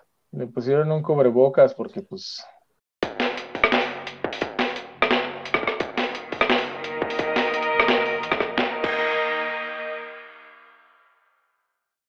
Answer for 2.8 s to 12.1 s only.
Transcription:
3.03 3.56 D#1 loud
3.03 kick loud
3.03 closed hi-hat medium
3.20 snare medium
3.20 open hi-hat medium
3.37 closed hi-hat medium
3.55 4.23 F#1 loud
3.55 kick medium
3.55 open hi-hat soft
3.64 cross-stick medium
3.72 snare loud
3.72 closed hi-hat medium
3.81 open hi-hat medium
4.07 closed hi-hat medium
4.24 kick loud
4.33 open hi-hat medium
4.41 kick loud
4.41 closed hi-hat medium
4.59 4.95 D#1 loud
4.59 snare medium
4.59 open hi-hat medium
4.76 closed hi-hat medium
4.93 5.62 F#1 loud
5.02 cross-stick medium
5.11 snare loud
5.11 closed hi-hat medium
5.45 closed hi-hat medium
5.54 kick loud
5.54 cross-stick medium
5.63 kick medium
5.67 cross-stick soft
5.80 6.34 D#1 loud
5.80 8.56 D#3 medium
5.80 kick loud
5.80 closed hi-hat medium
5.98 snare medium
5.98 open hi-hat medium
6.15 closed hi-hat medium
6.23 8.58 A#3 medium
6.32 7.01 F#1 loud
6.32 kick medium
6.32 open hi-hat soft
6.41 cross-stick medium
6.50 snare loud
6.50 closed hi-hat medium
6.58 open hi-hat medium
6.78 8.58 A#4 loud
6.78 8.58 D#5 medium
6.84 closed hi-hat medium
7.02 kick loud
7.10 open hi-hat medium
7.19 kick loud
7.19 closed hi-hat medium
7.36 7.72 D#1 loud
7.36 snare medium
7.36 open hi-hat medium
7.54 closed hi-hat medium
7.63 closed hi-hat soft
7.71 8.24 F#1 loud
7.80 cross-stick medium
7.88 snare loud
7.88 closed hi-hat medium
8.06 open hi-hat soft
8.23 8.57 A#1 medium
8.23 closed hi-hat medium
8.32 kick loud
8.32 cross-stick medium
8.40 kick medium
8.40 cross-stick soft
8.57 8.67 D#1 loud
8.57 9.92 D#3 medium
8.57 kick loud
8.57 snare medium
8.62 9.92 A#3 medium
8.68 9.93 A#4 medium
8.73 9.92 D#5 medium
8.84 9.00 D#1 loud
8.84 kick loud
8.84 crash medium

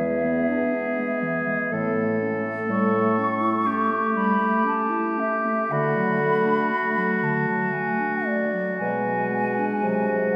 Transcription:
0.00 0.58 E2 medium
0.00 0.26 G#3 soft
0.00 1.74 B3 medium
0.00 1.74 G#4 medium
0.00 2.22 E5 medium
0.24 0.50 B3 soft
0.49 0.76 D4 soft
0.75 1.00 B3 soft
0.98 1.24 G#3 soft
1.23 1.49 E3 soft
1.47 1.72 G#3 soft
1.72 2.55 A2 soft
1.72 1.96 E3 soft
1.72 5.73 A3 medium
1.72 3.68 A4 medium
1.95 2.23 A3 soft
2.21 2.47 C#4 soft
2.46 2.68 A3 soft
2.69 3.51 A2 medium
2.69 2.95 G3 medium
2.69 4.19 C#6 medium
2.94 3.20 A3 soft
3.18 3.43 C#4 soft
3.41 3.68 E4 soft
3.66 3.92 C#4 soft
3.66 5.71 G4 medium
3.91 4.17 A3 soft
4.15 4.40 G3 soft
4.15 4.67 B5 medium
4.38 4.66 A3 soft
4.64 4.91 C#4 soft
4.64 5.21 A5 medium
4.90 5.19 E4 soft
5.18 5.47 C#4 soft
5.18 5.73 E5 medium
5.45 5.70 A3 soft
5.71 5.98 D3 soft
5.71 6.56 D3 medium
5.71 8.47 A3 medium
5.71 10.35 F#4 medium
5.71 7.25 B5 medium
5.96 6.22 F#3 soft
6.20 6.47 A3 soft
6.46 6.72 D4 soft
6.71 6.99 A3 soft
6.98 7.24 F#3 soft
7.23 7.49 D3 soft
7.23 7.75 A5 medium
7.47 7.74 F#3 soft
7.72 8.01 A3 soft
7.72 8.28 G#5 medium
8.00 8.28 D4 soft
8.26 8.55 A3 soft
8.26 8.78 D5 medium
8.53 8.79 F#3 soft
8.78 9.66 B2 medium
8.78 9.07 F#3 soft
8.78 10.35 G#3 soft
8.78 10.09 G#5 medium
9.05 9.32 G#3 soft
9.31 9.60 B3 soft
9.59 9.82 D4 soft
9.83 10.35 C3 soft
9.83 10.11 F#3 soft
10.09 10.35 G#3 soft

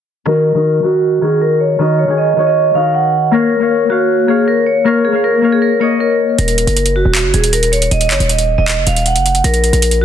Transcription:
0.25 0.53 D#3 loud
0.25 0.45 D#4 medium
0.25 0.46 F#4 medium
0.25 0.81 A#4 medium
0.25 0.46 A#4 loud
0.54 0.81 D#3 medium
0.54 0.74 D#4 medium
0.54 0.75 F#4 medium
0.54 0.75 A#4 medium
0.83 1.20 D#3 medium
0.83 1.09 D#4 medium
0.83 1.20 F#4 medium
0.83 1.09 F#4 medium
0.83 1.10 A#4 medium
1.21 1.77 D#3 medium
1.21 1.60 D#4 medium
1.21 1.60 F#4 medium
1.21 1.39 G#4 medium
1.21 1.61 A#4 medium
1.42 1.58 A#4 medium
1.60 1.77 C#5 medium
1.79 2.06 D#3 loud
1.79 1.98 D#4 medium
1.79 1.99 F#4 medium
1.79 1.99 A#4 loud
1.79 1.97 D#5 medium
1.99 2.16 C#5 medium
2.07 2.35 D#3 medium
2.07 2.27 D#4 medium
2.07 2.27 F#4 medium
2.07 2.28 G#4 medium
2.18 2.45 D#5 medium
2.36 2.73 D#3 medium
2.36 2.62 D#4 medium
2.36 2.62 F#4 medium
2.36 2.63 C#5 medium
2.47 2.74 D#5 medium
2.74 3.38 D#3 medium
2.74 3.12 D#4 medium
2.74 3.13 F#4 medium
2.74 3.13 A#4 medium
2.74 2.92 F5 medium
2.95 3.30 F#5 medium
3.31 3.51 A#3 loud
3.31 3.51 A#4 medium
3.31 3.87 A#4 loud
3.31 3.52 C#5 medium
3.31 3.52 F5 loud
3.60 3.79 A#3 medium
3.60 3.80 A#4 medium
3.60 3.80 C#5 medium
3.60 3.81 F5 medium
3.89 4.14 A#3 medium
3.89 4.26 F#4 medium
3.89 4.15 A#4 medium
3.89 4.15 C#5 medium
3.89 4.16 F5 medium
4.27 4.65 A#3 medium
4.27 4.45 G#4 medium
4.27 4.65 A#4 medium
4.27 4.66 C#5 medium
4.27 4.66 F5 medium
4.48 4.64 A#4 medium
4.66 4.83 C#5 medium
4.84 5.04 A#3 loud
4.84 5.04 A#4 medium
4.84 5.02 A#4 medium
4.84 5.05 C#5 medium
4.84 5.05 F5 loud
5.05 5.21 G#4 medium
5.12 5.32 A#3 medium
5.12 5.32 A#4 medium
5.12 5.33 C#5 medium
5.12 5.33 F5 medium
5.24 5.51 A#4 medium
5.41 5.67 A#3 medium
5.41 5.67 A#4 medium
5.41 5.68 C#5 medium
5.41 5.68 F5 medium
5.52 5.61 G#4 medium
5.62 5.79 A#4 medium
5.80 6.17 A#3 medium
5.80 6.18 A#4 medium
5.80 5.98 C#5 medium
5.80 6.18 C#5 medium
5.80 6.19 D#5 medium
6.00 6.17 A#4 medium
6.38 6.66 D#1 loud
6.38 6.92 A#4 medium
6.38 closed hi-hat medium
6.48 closed hi-hat medium
6.58 closed hi-hat medium
6.67 7.04 F#1 loud
6.67 closed hi-hat medium
6.77 closed hi-hat medium
6.86 closed hi-hat medium
6.96 7.32 F#4 medium
7.05 7.26 D#1 loud
7.15 clap loud
7.15 closed hi-hat medium
7.24 7.33 F#1 loud
7.34 7.89 D#1 loud
7.34 7.51 G#4 medium
7.34 closed hi-hat medium
7.44 closed hi-hat medium
7.53 7.70 A#4 medium
7.53 closed hi-hat medium
7.63 closed hi-hat medium
7.72 7.89 C#5 medium
7.72 closed hi-hat medium
7.82 closed hi-hat medium
7.91 8.12 D#1 loud
7.91 8.08 D#5 medium
7.91 closed hi-hat medium
8.01 closed hi-hat medium
8.10 8.19 F#1 medium
8.10 8.27 C#5 medium
8.10 clap medium
8.10 closed hi-hat medium
8.20 8.57 D#1 loud
8.20 closed hi-hat medium
8.29 8.56 D#5 medium
8.29 closed hi-hat medium
8.38 closed hi-hat medium
8.58 8.79 D#1 loud
8.58 8.85 D#5 medium
8.68 clap loud
8.68 closed hi-hat medium
8.77 8.86 F1 loud
8.87 9.17 D#1 loud
8.87 9.03 F5 medium
8.87 closed hi-hat medium
8.96 closed hi-hat medium
9.06 9.42 F#5 medium
9.06 closed hi-hat medium
9.16 9.43 F1 loud
9.16 closed hi-hat medium
9.26 closed hi-hat medium
9.35 closed hi-hat medium
9.44 9.72 A#1 loud
9.44 9.98 A#4 loud
9.44 closed hi-hat medium
9.54 closed hi-hat medium
9.64 closed hi-hat medium
9.73 10.05 A#1 loud
9.73 closed hi-hat medium
9.82 closed hi-hat medium
9.91 closed hi-hat medium
10.01 10.05 F#4 medium

